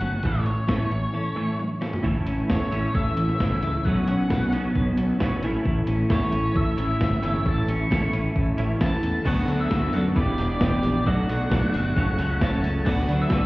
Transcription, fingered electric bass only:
0, 0, Header, 1, 2, 480
1, 0, Start_track
1, 0, Tempo, 450789
1, 257, Time_signature, 4, 2, 24, 8
1, 14324, End_track
2, 0, Start_track
2, 0, Title_t, "Fingered electric bass"
2, 0, Program_c, 0, 33
2, 6, Note_on_c, 0, 31, 86
2, 164, Note_off_c, 0, 31, 0
2, 250, Note_on_c, 0, 33, 91
2, 562, Note_off_c, 0, 33, 0
2, 735, Note_on_c, 0, 33, 81
2, 891, Note_off_c, 0, 33, 0
2, 966, Note_on_c, 0, 33, 82
2, 1125, Note_off_c, 0, 33, 0
2, 2176, Note_on_c, 0, 33, 92
2, 2330, Note_off_c, 0, 33, 0
2, 2415, Note_on_c, 0, 33, 86
2, 2569, Note_off_c, 0, 33, 0
2, 2659, Note_on_c, 0, 40, 86
2, 2812, Note_off_c, 0, 40, 0
2, 2893, Note_on_c, 0, 33, 87
2, 3048, Note_off_c, 0, 33, 0
2, 3141, Note_on_c, 0, 33, 91
2, 3294, Note_off_c, 0, 33, 0
2, 3376, Note_on_c, 0, 33, 80
2, 3530, Note_off_c, 0, 33, 0
2, 3622, Note_on_c, 0, 31, 87
2, 3774, Note_off_c, 0, 31, 0
2, 3852, Note_on_c, 0, 37, 86
2, 4008, Note_off_c, 0, 37, 0
2, 4101, Note_on_c, 0, 35, 93
2, 4254, Note_off_c, 0, 35, 0
2, 4324, Note_on_c, 0, 35, 85
2, 4482, Note_off_c, 0, 35, 0
2, 4581, Note_on_c, 0, 35, 90
2, 4733, Note_off_c, 0, 35, 0
2, 4806, Note_on_c, 0, 35, 86
2, 4964, Note_off_c, 0, 35, 0
2, 5064, Note_on_c, 0, 35, 92
2, 5216, Note_off_c, 0, 35, 0
2, 5292, Note_on_c, 0, 35, 88
2, 5447, Note_off_c, 0, 35, 0
2, 5539, Note_on_c, 0, 35, 90
2, 5692, Note_off_c, 0, 35, 0
2, 5774, Note_on_c, 0, 33, 90
2, 5929, Note_off_c, 0, 33, 0
2, 6022, Note_on_c, 0, 33, 95
2, 6174, Note_off_c, 0, 33, 0
2, 6262, Note_on_c, 0, 33, 86
2, 6414, Note_off_c, 0, 33, 0
2, 6499, Note_on_c, 0, 40, 83
2, 6652, Note_off_c, 0, 40, 0
2, 6740, Note_on_c, 0, 33, 88
2, 6893, Note_off_c, 0, 33, 0
2, 6979, Note_on_c, 0, 33, 99
2, 7133, Note_off_c, 0, 33, 0
2, 7223, Note_on_c, 0, 33, 90
2, 7376, Note_off_c, 0, 33, 0
2, 7462, Note_on_c, 0, 31, 96
2, 7615, Note_off_c, 0, 31, 0
2, 7710, Note_on_c, 0, 31, 90
2, 7860, Note_off_c, 0, 31, 0
2, 7944, Note_on_c, 0, 33, 102
2, 8097, Note_off_c, 0, 33, 0
2, 8187, Note_on_c, 0, 33, 92
2, 8339, Note_off_c, 0, 33, 0
2, 8424, Note_on_c, 0, 33, 90
2, 8577, Note_off_c, 0, 33, 0
2, 8658, Note_on_c, 0, 33, 88
2, 8813, Note_off_c, 0, 33, 0
2, 8898, Note_on_c, 0, 33, 100
2, 9053, Note_off_c, 0, 33, 0
2, 9140, Note_on_c, 0, 33, 88
2, 9294, Note_off_c, 0, 33, 0
2, 9378, Note_on_c, 0, 33, 94
2, 9533, Note_off_c, 0, 33, 0
2, 9615, Note_on_c, 0, 40, 88
2, 9771, Note_off_c, 0, 40, 0
2, 9858, Note_on_c, 0, 38, 97
2, 10077, Note_off_c, 0, 38, 0
2, 10089, Note_on_c, 0, 38, 91
2, 10311, Note_off_c, 0, 38, 0
2, 10338, Note_on_c, 0, 38, 89
2, 10557, Note_off_c, 0, 38, 0
2, 10574, Note_on_c, 0, 42, 84
2, 10794, Note_off_c, 0, 42, 0
2, 10818, Note_on_c, 0, 28, 99
2, 11036, Note_off_c, 0, 28, 0
2, 11056, Note_on_c, 0, 28, 93
2, 11275, Note_off_c, 0, 28, 0
2, 11295, Note_on_c, 0, 28, 93
2, 11514, Note_off_c, 0, 28, 0
2, 11540, Note_on_c, 0, 34, 87
2, 11757, Note_off_c, 0, 34, 0
2, 11781, Note_on_c, 0, 35, 97
2, 11997, Note_off_c, 0, 35, 0
2, 12019, Note_on_c, 0, 35, 91
2, 12236, Note_off_c, 0, 35, 0
2, 12265, Note_on_c, 0, 35, 91
2, 12479, Note_off_c, 0, 35, 0
2, 12501, Note_on_c, 0, 31, 87
2, 12716, Note_off_c, 0, 31, 0
2, 12743, Note_on_c, 0, 30, 99
2, 12957, Note_off_c, 0, 30, 0
2, 12986, Note_on_c, 0, 37, 90
2, 13198, Note_off_c, 0, 37, 0
2, 13219, Note_on_c, 0, 30, 94
2, 13434, Note_off_c, 0, 30, 0
2, 13453, Note_on_c, 0, 37, 94
2, 13695, Note_off_c, 0, 37, 0
2, 13695, Note_on_c, 0, 38, 103
2, 13911, Note_off_c, 0, 38, 0
2, 13935, Note_on_c, 0, 38, 91
2, 14150, Note_off_c, 0, 38, 0
2, 14170, Note_on_c, 0, 38, 98
2, 14324, Note_off_c, 0, 38, 0
2, 14324, End_track
0, 0, End_of_file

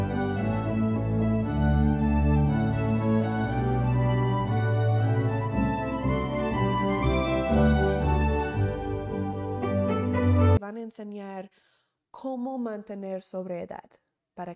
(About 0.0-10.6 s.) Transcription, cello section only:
0, 0, Header, 1, 2, 480
1, 0, Start_track
1, 0, Key_signature, 2, "major"
1, 0, Tempo, 528634
1, 359, Time_signature, 2, 2, 24, 8
1, 1798, Tempo, 499168
1, 3718, Tempo, 519481
1, 5158, Key_signature, 1, "major"
1, 5158, Tempo, 496278
1, 7558, Tempo, 535236
1, 8998, Tempo, 512383
1, 9887, End_track
2, 0, Start_track
2, 0, Title_t, "Cello section"
2, 0, Program_c, 0, 48
2, 0, Note_on_c, 0, 43, 52
2, 298, Note_off_c, 0, 43, 0
2, 350, Note_on_c, 0, 45, 38
2, 789, Note_off_c, 0, 45, 0
2, 841, Note_on_c, 0, 45, 44
2, 1274, Note_off_c, 0, 45, 0
2, 1324, Note_on_c, 0, 50, 35
2, 1738, Note_off_c, 0, 50, 0
2, 1789, Note_on_c, 0, 50, 44
2, 2225, Note_off_c, 0, 50, 0
2, 2280, Note_on_c, 0, 45, 45
2, 2706, Note_off_c, 0, 45, 0
2, 2758, Note_on_c, 0, 45, 48
2, 3178, Note_off_c, 0, 45, 0
2, 3229, Note_on_c, 0, 47, 44
2, 4151, Note_off_c, 0, 47, 0
2, 4190, Note_on_c, 0, 45, 37
2, 4629, Note_off_c, 0, 45, 0
2, 4677, Note_on_c, 0, 47, 44
2, 4904, Note_off_c, 0, 47, 0
2, 4920, Note_on_c, 0, 49, 39
2, 5155, Note_on_c, 0, 48, 43
2, 5157, Note_off_c, 0, 49, 0
2, 5564, Note_off_c, 0, 48, 0
2, 5640, Note_on_c, 0, 48, 53
2, 6041, Note_off_c, 0, 48, 0
2, 6125, Note_on_c, 0, 47, 61
2, 6518, Note_off_c, 0, 47, 0
2, 6591, Note_on_c, 0, 48, 68
2, 6991, Note_off_c, 0, 48, 0
2, 7070, Note_on_c, 0, 38, 64
2, 7478, Note_off_c, 0, 38, 0
2, 7554, Note_on_c, 0, 38, 63
2, 7955, Note_off_c, 0, 38, 0
2, 8037, Note_on_c, 0, 43, 42
2, 8444, Note_off_c, 0, 43, 0
2, 8528, Note_on_c, 0, 43, 44
2, 8926, Note_off_c, 0, 43, 0
2, 8999, Note_on_c, 0, 67, 73
2, 9074, Note_off_c, 0, 67, 0
2, 9243, Note_on_c, 0, 69, 75
2, 9318, Note_off_c, 0, 69, 0
2, 9487, Note_on_c, 0, 71, 81
2, 9562, Note_off_c, 0, 71, 0
2, 9720, Note_on_c, 0, 69, 73
2, 9887, Note_off_c, 0, 69, 0
2, 9887, End_track
0, 0, End_of_file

